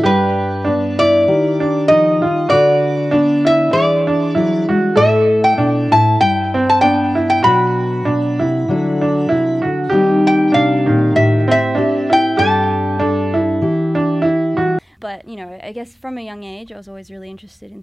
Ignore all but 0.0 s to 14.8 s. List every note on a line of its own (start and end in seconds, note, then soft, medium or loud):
0.03 1.27 G2 medium
0.03 0.66 D4 medium
0.03 0.64 G4 medium
0.03 1.03 B4 medium
0.65 1.24 B3 medium
0.65 0.98 D4 medium
0.65 1.28 D4 soft
0.99 1.60 E4 medium
0.99 1.88 D5 medium
1.28 2.22 D#3 medium
1.28 2.51 G4 medium
1.60 1.88 D4 medium
1.88 2.23 F3 medium
1.88 2.22 D#4 medium
1.88 2.49 D#5 medium
2.22 2.51 D#3 medium
2.22 2.49 F4 medium
2.49 3.71 D3 medium
2.49 3.10 F#4 medium
2.49 3.13 B4 medium
2.49 3.46 D5 medium
3.11 3.71 B3 medium
3.11 3.45 D4 medium
3.11 4.97 D4 medium
3.11 3.71 B4 medium
3.45 4.06 E4 medium
3.45 3.73 E5 medium
3.73 4.93 E3 medium
3.73 4.94 G#4 medium
3.73 4.65 D5 medium
4.07 4.34 D4 medium
4.35 4.68 F#3 medium
4.35 4.68 E4 medium
4.68 4.96 G#3 medium
4.68 4.96 F#4 medium
4.95 5.57 A2 medium
4.95 6.17 A3 medium
4.95 6.17 E4 medium
4.95 5.57 A4 medium
4.95 6.18 A4 medium
4.95 5.43 E5 medium
5.44 5.92 G5 medium
5.57 5.91 B2 medium
5.57 5.92 D4 medium
5.91 6.20 A2 medium
5.91 6.53 E4 medium
5.91 6.20 A5 medium
6.20 7.43 G2 medium
6.20 6.82 B4 medium
6.20 6.69 G5 medium
6.54 6.81 C4 medium
6.69 6.81 A5 medium
6.81 7.41 B3 medium
6.81 7.15 D4 medium
6.81 7.44 D4 medium
6.81 7.41 B4 medium
6.81 7.28 G5 medium
7.15 7.43 E4 medium
7.30 7.43 G5 medium
7.43 8.04 B2 medium
7.43 8.64 F#3 medium
7.43 8.65 D4 medium
7.43 8.04 F#4 medium
7.43 8.65 F#4 medium
7.43 8.65 B4 medium
7.43 9.59 B5 medium
8.05 8.40 B2 medium
8.05 8.39 D4 medium
8.39 8.67 C3 medium
8.39 9.00 E4 medium
8.68 9.30 D3 medium
8.68 9.88 F#3 medium
8.68 9.89 D4 medium
8.68 9.89 F#4 soft
8.68 9.89 A4 medium
9.01 9.28 D4 medium
9.29 9.64 C3 medium
9.29 9.62 E4 medium
9.62 9.91 D3 medium
9.62 9.90 F#4 medium
9.90 10.53 D#3 medium
9.90 11.18 G3 medium
9.90 11.12 C4 medium
9.90 10.51 G4 medium
9.94 11.13 D#4 medium
9.94 11.15 G4 medium
10.27 10.54 G5 medium
10.52 10.88 C3 medium
10.52 10.86 D4 medium
10.52 11.15 F5 medium
10.86 11.15 A#2 medium
10.86 11.47 D#3 medium
11.15 12.35 A2 medium
11.15 11.78 G4 medium
11.15 11.50 E5 medium
11.48 11.75 C4 medium
11.48 12.14 E5 medium
11.75 12.36 C4 medium
11.75 12.09 D4 medium
11.75 12.36 E4 medium
11.75 12.40 G4 medium
12.10 12.37 E4 medium
12.10 12.38 G5 medium
12.37 13.62 G2 medium
12.37 13.59 G3 medium
12.37 12.98 D4 medium
12.37 12.98 G4 medium
12.37 12.99 A4 medium
12.37 13.58 A5 medium
12.99 13.33 D4 medium
12.99 13.58 D4 medium
12.99 13.59 A4 medium
13.34 13.95 E4 medium
13.62 14.56 E3 medium
13.62 14.79 G4 medium
13.95 14.23 D4 medium
14.22 14.56 E4 medium
14.57 14.79 E3 medium
14.57 14.79 F#4 medium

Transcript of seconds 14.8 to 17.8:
But, you know, I guess from a young age, I was always really interested in